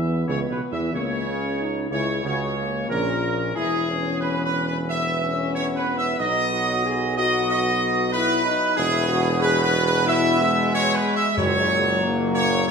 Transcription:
Already playing: tuba E2, trombone section E3, french horn section B3, trumpet section E5
0.26 tuba C#2, trombone section C#3, trumpet section C#5
0.49 tuba B1, trombone section B2, trumpet section B4
0.72 tuba E2, trombone section E3, trumpet section E5
0.92 tuba C#2, trombone section C#3, french horn section A#3, trumpet section C#5
1.25 french horn section C#4
1.59 french horn section D#4
1.90 tuba C#2, trombone section C#3, french horn section E4, trumpet section C#5
2.22 tuba C#2, trombone section C#3, french horn section F#4, trumpet section C#5
2.57 french horn section A#3
2.88 tuba A#1, trombone section A#2, french horn section C#4, trumpet section A#4
3.55 tuba E1, trombone section E3 B3, french horn section E4, trumpet section G#4
3.89 french horn section C#4
4.21 trumpet section B4
4.44 trumpet section B4
4.66 trumpet section B4
4.89 french horn section B3, trumpet section E5
5.23 french horn section C#4
5.54 trumpet section C#5
5.76 trumpet section B4
5.97 trumpet section E5
6.19 tuba B1, trombone section F#3, french horn section D#4, trumpet section D#5
6.52 french horn section F#4
6.85 french horn section G#4
7.17 french horn section F#4, trumpet section D#5
7.49 trumpet section D#5
8.12 french horn section E4, trumpet section B4
8.45 french horn section D#4
8.77 tuba E1, trombone section B2 B3, french horn section E4, trumpet section G#4
9.08 french horn section F#4
9.40 french horn section G#4, trumpet section B4
9.63 trumpet section B4
9.85 trumpet section B4
10.06 french horn section E4, trumpet section E5
10.39 french horn section G#3
10.73 trumpet section C#5
10.95 trumpet section B4
11.16 trumpet section E5
11.37 tuba F#1, timpani F#2, trombone section A#2 F#3, trumpet section C#5
12.02 french horn section A#3
12.34 trumpet section C#5
12.66 trumpet section C#5

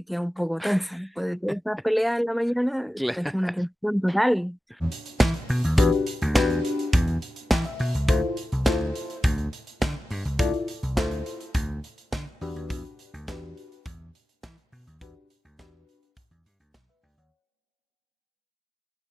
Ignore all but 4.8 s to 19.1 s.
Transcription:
4.92 closed hi-hat
5.06 closed hi-hat
5.20 slap bass E3, kick, snare, clap
5.34 closed hi-hat
5.49 slap bass B2, open hi-hat
5.64 slap bass D#2, closed hi-hat
5.78 slap bass E2, fm electric piano D4 F#4 G4 B4, kick, closed hi-hat
5.92 closed hi-hat
6.07 closed hi-hat
6.22 slap bass D2, closed hi-hat
6.35 slap bass E2, fm electric piano D4 F#4 G4 B4, kick, snare, clap
6.50 closed hi-hat
6.65 closed hi-hat
6.79 closed hi-hat
6.93 slap bass E2, kick, closed hi-hat
7.07 closed hi-hat
7.22 closed hi-hat
7.36 closed hi-hat
7.51 slap bass E3, fm electric piano G5, kick, snare, clap
7.64 fm electric piano E5, closed hi-hat
7.79 slap bass B2, open hi-hat
7.95 slap bass C#2, closed hi-hat
8.08 slap bass D2, fm electric piano E4 F4 A4 C5, kick, closed hi-hat
8.37 closed hi-hat
8.52 slap bass C2, closed hi-hat
8.66 slap bass D2, fm electric piano E4 F4 A4 C5, kick, snare, clap
8.95 closed hi-hat
9.10 closed hi-hat
9.24 slap bass D2, kick, closed hi-hat
9.38 closed hi-hat
9.53 closed hi-hat
9.67 closed hi-hat
9.82 slap bass D3, kick, snare, clap
10.10 slap bass G2, open hi-hat
10.25 slap bass C#2, closed hi-hat
10.39 slap bass D2, fm electric piano E4 F4 A4 D5, kick, closed hi-hat
10.54 closed hi-hat
10.68 closed hi-hat
10.83 slap bass C2, closed hi-hat
10.97 slap bass D2, fm electric piano E4 F4 A4 C5, kick, snare, clap
11.11 closed hi-hat
11.26 closed hi-hat
11.41 closed hi-hat
11.54 slap bass D2, kick, closed hi-hat
11.84 closed hi-hat
11.98 closed hi-hat
12.12 slap bass D3, kick, snare, clap
12.41 slap bass E2, fm electric piano D4 F#4 G4 B4, open hi-hat
12.56 slap bass D#2, closed hi-hat
12.70 slap bass E2, kick, closed hi-hat
12.85 closed hi-hat
12.99 closed hi-hat
13.14 slap bass D2, closed hi-hat
13.28 fm electric piano D4 F#4 G4 B4, kick, snare, clap
13.57 closed hi-hat
13.72 closed hi-hat
13.86 slap bass E2, kick, closed hi-hat
14.15 closed hi-hat
14.29 closed hi-hat
14.43 slap bass E3, kick, snare, clap
14.58 closed hi-hat
14.72 slap bass B2, open hi-hat
14.87 slap bass D#2, closed hi-hat
15.01 slap bass E2, fm electric piano D4 F#4 G4 B4, kick, closed hi-hat
15.30 closed hi-hat
15.45 slap bass D2, closed hi-hat
15.59 slap bass E2, fm electric piano D4 F#4 G4 B4, kick, snare, clap
15.89 closed hi-hat
16.03 closed hi-hat
16.17 kick, closed hi-hat
16.31 slap bass E2, closed hi-hat
16.46 slap bass G2, closed hi-hat
16.60 slap bass D2, closed hi-hat
16.74 slap bass B1, kick, snare, clap
16.88 fm electric piano B4 E5, closed hi-hat
17.03 slap bass D2, fm electric piano D5 G5, open hi-hat
17.17 slap bass D#2, fm electric piano C#5 F#5, closed hi-hat

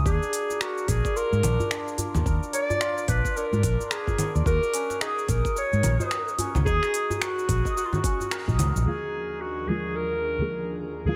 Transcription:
Already playing: santur A#3 C#4 D#4 F#4 A#4 D#5
0.05 fretless electric bass D#2, santur D4, clarinet G#4, kick, shaker
0.23 shaker
0.33 open hi-hat, shaker
0.50 djembe slap, djembe tone, shaker
0.61 clarinet F#4, santur A#4, finger snap, shaker
0.78 shaker
0.88 fretless electric bass A#1, clarinet G#4, santur A#4, kick, open hi-hat, shaker
1.05 santur D5, kick, shaker
1.16 santur F4, clarinet A#4, shaker
1.32 fretless electric bass G#2, shaker
1.43 fretless electric bass A#1, santur D4, open hi-hat, low conga, shaker
1.60 djembe tone, djembe bass, shaker
1.71 santur D4, finger snap, shaker
1.88 shaker
1.98 open hi-hat, djembe tone, djembe bass, shaker
2.15 fretless electric bass D#2, djembe slap, low conga, shaker
2.26 fretless electric bass D#2, santur A#4, kick, shaker
2.43 shaker
2.53 santur A#4, clarinet D5, open hi-hat, shaker
2.70 santur D5, djembe slap, djembe tone, djembe bass, shaker
2.81 santur F4, finger snap, shaker
2.98 shaker
3.08 fretless electric bass A#1, santur D4, clarinet B4, kick, open hi-hat, shaker
3.25 kick, shaker
3.36 santur D4, clarinet A#4, shaker
3.53 fretless electric bass G#2, djembe bass, shaker
3.63 fretless electric bass A#1, kick, open hi-hat, shaker
3.80 djembe slap, djembe tone, shaker
3.85 clarinet A#4
3.91 clarinet G#4, santur A#4, finger snap, shaker
4.07 kick, djembe bass, shaker
4.18 santur A#4, open hi-hat, low conga, shaker
4.35 fretless electric bass D#2, santur D5, djembe tone, shaker
4.46 fretless electric bass D#2, santur F#4, clarinet A#4, kick, shaker
4.63 shaker
4.74 santur C#4, open hi-hat, shaker
4.90 djembe slap, djembe tone, shaker
5.01 santur D#4, clarinet G#4, finger snap, shaker
5.19 shaker
5.28 fretless electric bass A#1, clarinet A#4, kick, open hi-hat, shaker
5.45 kick, shaker
5.56 santur A#4, clarinet C#5, shaker
5.73 fretless electric bass G#2, shaker
5.83 fretless electric bass A#1, santur A#4, open hi-hat, low conga, shaker
6.00 santur D#5, djembe tone, djembe bass, shaker
6.11 santur F#4, finger snap, shaker
6.28 shaker
6.38 santur C#4, open hi-hat, djembe tone, djembe bass, shaker
6.55 fretless electric bass C#2, djembe slap, low conga, shaker
6.66 fretless electric bass D#2, santur D#4, clarinet G#4, kick, shaker
6.83 finger snap, shaker
6.94 open hi-hat, shaker
7.10 djembe slap, djembe tone, djembe bass, shaker
7.15 clarinet G#4
7.21 clarinet F#4, santur A#4, finger snap, shaker
7.39 shaker
7.49 fretless electric bass A#1, santur A#4, kick, open hi-hat, shaker
7.65 santur D#5, kick, shaker
7.76 clarinet F#4, santur F#4, shaker
7.85 clarinet F4
7.92 clarinet F#4, djembe bass, low conga, shaker
8.04 santur C#4, kick, open hi-hat, shaker
8.20 djembe slap, djembe tone, shaker
8.31 santur A#4, finger snap, shaker
8.48 fretless electric bass A#1, santur D#4, kick, djembe bass, shaker
8.59 fretless electric bass C#2, open hi-hat, low conga, shaker
8.76 fretless electric bass A#1, djembe tone, shaker
8.84 synth stab D#2 D3 F3 G#3 A#3 F4, analog synth pad D#2 F3 D4 G#4 A#4, clarinet G#4
9.41 clarinet F#4
9.67 synth stab D#2 D3 F3 G#3 A#3 F4, clarinet G#4
9.96 clarinet A#4
10.38 synth stab D#2 D3 F3 G#3 A#3
10.42 synth stab G#4
11.05 synth stab D#2 D3 F3 G#3 A#3, clarinet G#4
11.09 synth stab F4

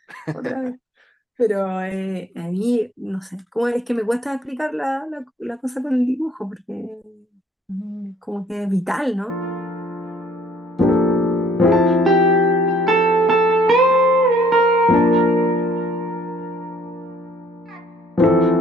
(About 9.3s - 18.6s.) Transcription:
Already playing: grand piano F3 A#3 D4 A4
10.79 grand piano F3 A#3 D4 G4
10.89 grand piano A4
11.60 grand piano F3 C4 E4
11.65 grand piano G#4
11.72 grand piano A5
12.06 clean electric guitar G4
12.88 clean electric guitar A4
13.30 clean electric guitar A4
13.69 clean electric guitar C5
14.30 clean electric guitar A#4
14.52 clean electric guitar A#4
14.88 grand piano F3 A#3
14.92 grand piano D4 A5
18.17 grand piano F3 C4
18.22 grand piano E3 A4

